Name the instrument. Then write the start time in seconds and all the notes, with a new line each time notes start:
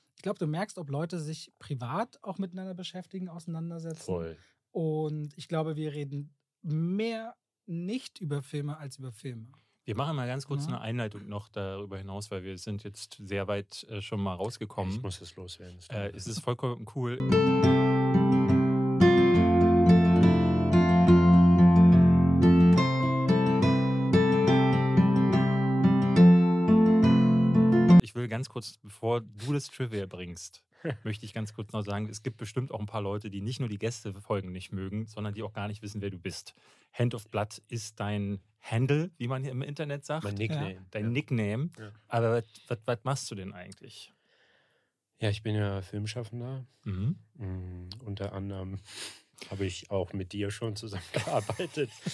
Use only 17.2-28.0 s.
steel-string acoustic guitar
Already playing: C3 C4 G4
17.29 G3 A4
17.46 C4
17.63 C3 G4
18.14 G3
18.32 C4
18.48 C3 C4
19.00 G3 F4
19.17 C4
19.34 F2 F3 A3
19.61 A3
19.86 F3 A4
20.05 A3
20.16 D4
20.21 C3 E4
20.72 F3 F4
20.89 C4
21.07 F2 F4
21.33 C4
21.58 F3
21.76 A3
21.92 C3
22.42 F3 A4
22.60 C4
22.76 C3 C5
23.03 E4
23.28 G3 A4
23.46 C4
23.62 C3 B4
24.13 G3 A4
24.32 C4
24.47 C3 G4
24.73 C4
24.97 G3
25.16 C4
25.32 C3 G4
25.84 G3
26.02 C4
26.16 F3 A4
26.68 A3
26.86 C4
27.02 C3 B4
27.54 A3
27.72 F4
27.88 F3 C5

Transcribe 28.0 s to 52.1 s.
Ich will ganz kurz, bevor du das Trivia bringst, möchte ich ganz kurz noch sagen, es gibt bestimmt auch ein paar Leute, die nicht nur die Gästefolgen nicht mögen, sondern die auch gar nicht wissen, wer du bist. Hand of Blood ist dein Handle, wie man hier im Internet sagt. mein Nickname. dein ja. Nickname. Ja. Aber was- was, was machst du denn eigentlich? ja, ich bin ja Filmschaffender. Mhm. Mm, unter anderem habe ich auch mit dir schon zusammengearbeitet